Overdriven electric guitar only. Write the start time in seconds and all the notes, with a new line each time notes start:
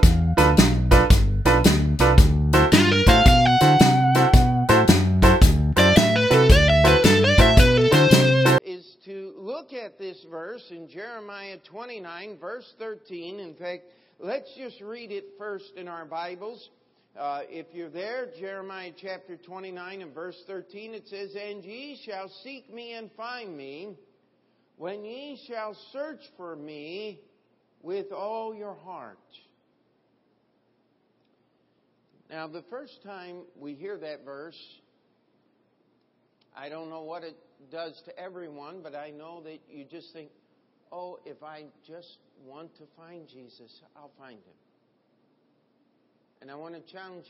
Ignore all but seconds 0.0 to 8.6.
Already playing: F5
2.73 F4
2.92 A#4
3.09 F5
3.28 F5
3.46 F#5
5.79 D5
5.97 E5
6.16 B4
6.34 A4
6.52 D5
6.70 E5
6.88 B4
7.05 A4
7.24 D5
7.42 E5
7.59 B4
7.77 A4
7.94 C5